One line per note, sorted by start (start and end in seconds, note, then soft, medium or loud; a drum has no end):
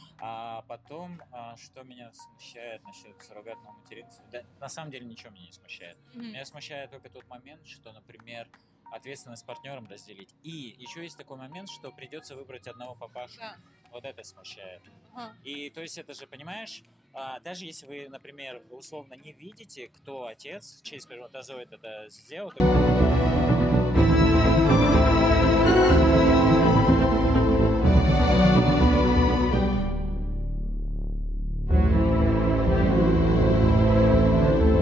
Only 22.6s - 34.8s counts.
22.60 23.98 B1 medium
22.60 23.79 D3 medium
22.60 22.98 F#3 medium
22.60 22.99 F#3 loud
22.60 23.96 F#3 medium
22.60 23.79 B3 medium
22.60 23.96 B3 medium
22.60 23.96 D4 medium
22.60 23.92 F#4 medium
22.60 23.92 B4 medium
22.60 23.96 D5 medium
22.60 22.97 F#5 loud
22.60 taiko mid medium
22.74 22.80 B1 medium
22.74 22.80 B1 loud
22.74 22.79 D4 medium
22.87 22.92 B1 medium
22.87 22.92 D4 medium
22.87 taiko mid medium
22.99 23.04 B1 medium
22.99 23.05 B1 loud
22.99 23.70 E3 medium
22.99 23.72 E3 medium
22.99 23.04 D4 medium
22.99 23.72 E5 loud
22.99 taiko medium
23.11 23.16 B1 medium
23.11 23.17 D4 medium
23.23 23.28 B1 medium
23.23 23.29 B1 medium
23.23 23.29 B3 medium
23.36 23.41 B1 loud
23.36 23.41 D4 medium
23.36 taiko medium
23.48 23.53 B1 medium
23.48 23.53 D4 medium
23.60 23.65 B1 medium
23.60 23.65 B3 medium
23.72 23.77 B1 loud
23.72 23.77 D4 loud
23.96 24.01 A1 loud
23.96 27.85 A1 medium
23.96 24.01 A1 loud
23.96 27.79 E3 loud
23.96 27.83 A3 loud
23.96 27.79 C4 loud
23.96 27.84 C4 medium
23.96 24.01 C4 medium
23.96 24.65 E4 medium
23.96 27.83 E4 medium
23.96 24.65 E4 loud
23.96 27.83 E4 medium
23.96 27.79 A4 medium
23.96 27.83 C5 medium
23.96 27.84 C5 loud
23.96 24.65 E6 loud
23.96 taiko loud
24.08 24.13 A1 medium
24.08 24.14 C4 medium
24.08 taiko mid medium
24.20 24.25 A1 medium
24.20 24.26 A3 medium
24.20 taiko mid medium
24.33 24.37 A1 loud
24.33 24.38 C4 loud
24.33 taiko medium
24.45 24.50 A1 medium
24.45 24.50 C4 medium
24.57 taiko mid medium
24.69 24.74 A1 medium
24.69 24.74 A1 loud
24.69 24.74 C4 loud
24.69 24.93 D4 loud
24.69 24.93 D6 loud
24.81 24.86 A1 medium
24.81 24.87 C4 medium
24.81 taiko mid medium
24.92 24.98 A1 medium
24.92 24.98 A1 loud
24.92 24.99 C4 loud
24.92 25.66 E4 loud
24.92 25.65 E6 loud
24.92 taiko medium
25.05 25.10 A1 medium
25.05 25.11 C4 medium
25.17 25.22 A1 medium
25.17 25.23 A1 medium
25.17 25.23 A3 medium
25.29 25.34 A1 loud
25.29 25.35 C4 medium
25.29 taiko medium
25.41 25.46 A1 medium
25.41 25.47 C4 medium
25.53 25.58 A1 medium
25.53 25.59 A3 medium
25.66 25.70 A1 loud
25.66 25.71 A1 medium
25.66 25.71 C4 loud
25.66 25.90 F#4 loud
25.66 25.90 F#4 medium
25.66 25.90 F#6 loud
25.90 25.95 A1 medium
25.90 25.95 C4 medium
25.90 26.61 E4 loud
25.90 26.63 E4 loud
25.90 26.63 E6 loud
25.90 taiko loud
26.02 26.07 A1 medium
26.02 26.07 C4 medium
26.02 taiko mid medium
26.14 26.19 A1 medium
26.14 26.19 A3 medium
26.14 taiko mid medium
26.26 26.31 A1 medium
26.26 26.31 C4 medium
26.26 taiko medium
26.38 26.43 A1 medium
26.38 26.44 C4 medium
26.51 taiko mid medium
26.62 26.68 A1 loud
26.62 26.86 B3 medium
26.62 26.87 B3 loud
26.62 26.67 C4 medium
26.62 26.87 B5 loud
26.75 26.80 A1 medium
26.75 26.80 C4 medium
26.75 taiko mid medium
26.87 26.92 A1 loud
26.87 27.58 C4 medium
26.87 26.92 C4 loud
26.87 27.58 C4 medium
26.87 27.59 C6 loud
26.87 taiko medium
26.99 27.04 A1 medium
26.99 27.04 C4 medium
27.11 27.16 A1 medium
27.11 27.16 A3 medium
27.23 27.28 A1 loud
27.23 27.28 C4 loud
27.23 taiko medium
27.34 27.40 A1 medium
27.34 27.39 C4 medium
27.47 27.52 A1 medium
27.47 27.52 A3 medium
27.59 27.64 A1 loud
27.59 27.64 A1 medium
27.59 27.64 C4 medium
27.82 27.88 B1 medium
27.82 29.78 B1 medium
27.82 27.89 B1 loud
27.82 29.73 D3 medium
27.82 28.76 F#3 medium
27.82 28.76 F#3 loud
27.82 29.77 F#3 medium
27.82 27.88 B3 medium
27.82 29.73 B3 medium
27.82 29.77 B3 medium
27.82 29.77 D4 medium
27.82 29.77 D4 loud
27.82 29.77 F#4 medium
27.82 29.77 D5 medium
27.82 29.73 D5 loud
27.82 28.76 F#5 loud
27.82 taiko loud
27.95 28.00 B1 medium
27.95 28.00 B3 medium
27.95 taiko mid medium
28.07 28.13 B1 medium
28.07 28.12 F#3 medium
28.07 taiko mid medium
28.19 28.25 B1 medium
28.19 28.24 B3 medium
28.19 taiko medium
28.31 28.37 B1 medium
28.31 28.36 B3 medium
28.44 taiko mid medium
28.56 28.61 B1 loud
28.56 28.61 B1 medium
28.56 28.61 B3 medium
28.68 28.73 B1 medium
28.68 28.73 B3 medium
28.68 taiko mid medium
28.80 28.85 B1 medium
28.80 28.86 B1 medium
28.80 29.52 B3 medium
28.80 28.85 B3 medium
28.80 29.52 B3 medium
28.80 29.52 B5 loud
28.80 taiko medium
28.92 28.97 B1 medium
28.92 28.97 B3 medium
29.04 29.09 B1 medium
29.04 29.10 B1 medium
29.04 29.09 F#3 medium
29.16 29.21 B1 medium
29.16 29.21 B3 medium
29.16 taiko medium
29.28 29.33 B1 medium
29.28 29.34 B1 medium
29.28 29.33 B3 medium
29.41 29.46 B1 medium
29.41 29.45 F#3 medium
29.52 29.58 B1 medium
29.52 29.77 G3 medium
29.52 29.57 B3 medium
29.52 29.77 G5 medium
29.77 31.70 D1 medium
31.70 34.82 A1 medium
31.70 34.82 E3 medium
31.70 31.93 F#3 medium
31.70 34.82 A3 medium
31.70 34.82 C4 medium
31.70 34.82 E4 medium
31.70 31.93 F#4 medium
31.70 34.82 C5 medium
31.70 taiko loud
31.83 taiko low medium
31.95 32.68 E3 medium
31.95 32.66 E4 medium
32.19 taiko medium
32.67 32.92 G3 medium
32.67 32.91 G4 medium
32.67 taiko medium
32.80 taiko low medium
32.91 33.64 F#3 medium
32.91 33.64 F#4 medium
33.16 taiko medium
33.40 taiko low medium
33.64 34.37 E3 medium
33.64 34.37 E4 medium
33.64 taiko loud
33.76 taiko low soft
34.13 taiko medium
34.37 34.61 D3 medium
34.37 34.61 D4 medium
34.61 34.82 A3 medium
34.61 34.82 A4 medium
34.61 taiko medium
34.74 taiko low medium